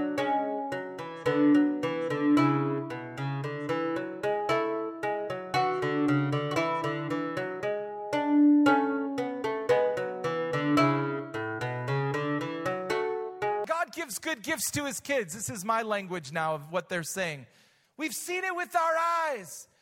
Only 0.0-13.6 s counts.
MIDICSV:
0, 0, Header, 1, 2, 480
1, 0, Start_track
1, 0, Key_signature, 3, "major"
1, 0, Tempo, 1092896
1, 72, Time_signature, 4, 2, 24, 8
1, 1513, Tempo, 1045296
1, 4393, Tempo, 1079137
1, 5353, Tempo, 1032702
1, 6175, End_track
2, 0, Start_track
2, 0, Title_t, "Lute"
2, 0, Program_c, 0, 24
2, 0, Note_on_c, 0, 54, 57
2, 0, Note_on_c, 0, 62, 67
2, 65, Note_off_c, 0, 62, 0
2, 70, Note_off_c, 0, 54, 0
2, 78, Note_on_c, 0, 61, 68
2, 82, Note_on_c, 0, 56, 53
2, 248, Note_off_c, 0, 56, 0
2, 316, Note_on_c, 0, 54, 54
2, 424, Note_off_c, 0, 54, 0
2, 433, Note_on_c, 0, 52, 47
2, 531, Note_off_c, 0, 61, 0
2, 543, Note_off_c, 0, 52, 0
2, 552, Note_on_c, 0, 50, 52
2, 552, Note_on_c, 0, 59, 60
2, 665, Note_off_c, 0, 50, 0
2, 679, Note_on_c, 0, 54, 48
2, 792, Note_off_c, 0, 54, 0
2, 804, Note_on_c, 0, 52, 58
2, 917, Note_off_c, 0, 52, 0
2, 924, Note_on_c, 0, 50, 52
2, 1025, Note_off_c, 0, 59, 0
2, 1037, Note_off_c, 0, 50, 0
2, 1041, Note_on_c, 0, 64, 73
2, 1047, Note_on_c, 0, 49, 52
2, 1216, Note_off_c, 0, 49, 0
2, 1275, Note_on_c, 0, 47, 49
2, 1388, Note_off_c, 0, 47, 0
2, 1395, Note_on_c, 0, 49, 54
2, 1506, Note_off_c, 0, 49, 0
2, 1510, Note_on_c, 0, 50, 48
2, 1624, Note_off_c, 0, 50, 0
2, 1626, Note_on_c, 0, 52, 54
2, 1745, Note_off_c, 0, 52, 0
2, 1751, Note_on_c, 0, 54, 50
2, 1868, Note_off_c, 0, 54, 0
2, 1876, Note_on_c, 0, 56, 61
2, 1979, Note_off_c, 0, 64, 0
2, 1990, Note_off_c, 0, 56, 0
2, 1993, Note_on_c, 0, 64, 72
2, 1999, Note_on_c, 0, 57, 60
2, 2171, Note_off_c, 0, 57, 0
2, 2241, Note_on_c, 0, 56, 58
2, 2353, Note_off_c, 0, 56, 0
2, 2364, Note_on_c, 0, 54, 52
2, 2456, Note_off_c, 0, 64, 0
2, 2475, Note_off_c, 0, 54, 0
2, 2475, Note_on_c, 0, 66, 78
2, 2481, Note_on_c, 0, 52, 50
2, 2593, Note_off_c, 0, 52, 0
2, 2605, Note_on_c, 0, 50, 54
2, 2715, Note_off_c, 0, 50, 0
2, 2724, Note_on_c, 0, 49, 53
2, 2834, Note_off_c, 0, 49, 0
2, 2835, Note_on_c, 0, 50, 55
2, 2907, Note_off_c, 0, 66, 0
2, 2921, Note_on_c, 0, 66, 53
2, 2942, Note_off_c, 0, 66, 0
2, 2944, Note_on_c, 0, 64, 78
2, 2947, Note_off_c, 0, 50, 0
2, 2949, Note_on_c, 0, 52, 60
2, 3067, Note_off_c, 0, 52, 0
2, 3071, Note_on_c, 0, 50, 59
2, 3188, Note_off_c, 0, 50, 0
2, 3193, Note_on_c, 0, 52, 49
2, 3308, Note_off_c, 0, 52, 0
2, 3315, Note_on_c, 0, 54, 60
2, 3429, Note_off_c, 0, 54, 0
2, 3434, Note_on_c, 0, 56, 51
2, 3649, Note_off_c, 0, 64, 0
2, 3663, Note_on_c, 0, 62, 70
2, 3778, Note_off_c, 0, 56, 0
2, 3898, Note_off_c, 0, 62, 0
2, 3908, Note_on_c, 0, 61, 82
2, 3916, Note_on_c, 0, 57, 58
2, 4087, Note_off_c, 0, 57, 0
2, 4146, Note_on_c, 0, 59, 54
2, 4263, Note_off_c, 0, 59, 0
2, 4266, Note_on_c, 0, 57, 57
2, 4371, Note_off_c, 0, 61, 0
2, 4379, Note_off_c, 0, 57, 0
2, 4381, Note_on_c, 0, 59, 78
2, 4386, Note_on_c, 0, 56, 58
2, 4501, Note_off_c, 0, 56, 0
2, 4505, Note_on_c, 0, 54, 56
2, 4624, Note_off_c, 0, 54, 0
2, 4626, Note_on_c, 0, 52, 53
2, 4747, Note_off_c, 0, 52, 0
2, 4756, Note_on_c, 0, 50, 57
2, 4856, Note_off_c, 0, 59, 0
2, 4862, Note_on_c, 0, 64, 90
2, 4864, Note_off_c, 0, 50, 0
2, 4866, Note_on_c, 0, 49, 60
2, 5043, Note_off_c, 0, 49, 0
2, 5115, Note_on_c, 0, 45, 52
2, 5228, Note_off_c, 0, 45, 0
2, 5236, Note_on_c, 0, 47, 62
2, 5346, Note_off_c, 0, 47, 0
2, 5355, Note_on_c, 0, 49, 58
2, 5467, Note_off_c, 0, 49, 0
2, 5475, Note_on_c, 0, 50, 62
2, 5588, Note_off_c, 0, 50, 0
2, 5601, Note_on_c, 0, 52, 56
2, 5711, Note_off_c, 0, 52, 0
2, 5716, Note_on_c, 0, 54, 65
2, 5804, Note_off_c, 0, 64, 0
2, 5828, Note_off_c, 0, 54, 0
2, 5828, Note_on_c, 0, 57, 65
2, 5830, Note_on_c, 0, 66, 79
2, 6002, Note_off_c, 0, 57, 0
2, 6071, Note_on_c, 0, 56, 58
2, 6175, Note_off_c, 0, 56, 0
2, 6175, Note_off_c, 0, 66, 0
2, 6175, End_track
0, 0, End_of_file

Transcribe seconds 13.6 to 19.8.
God gives good gifts to his kids. This is my language now of what they're saying. We've seen it with our eyes.